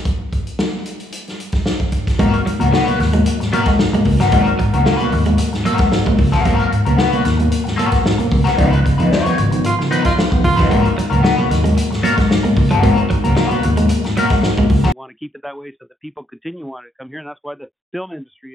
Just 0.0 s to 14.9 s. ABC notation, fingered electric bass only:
X:1
M:4/4
L:1/16
Q:1/4=113
K:G#dor
V:1 name="Fingered electric bass" clef=bass
z16 | G,,,2 z C,, z2 D,,2 z6 C,, =G,,, | G,,,2 z C,, z2 D,,2 z6 C,, =G,,, | G,,,2 z C,, z2 D,,2 z6 C,, ^B,,, |
C,,2 z E,, z2 G,,,2 z6 E,,, =G,,, | G,,,2 z C,, z2 D,,2 z6 C,, =G,,, | G,,,2 z C,, z2 D,,2 z6 C,, =G,,, |]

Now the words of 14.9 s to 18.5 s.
want to keep it that way so that people continue wanting to come here. And that's why the film industry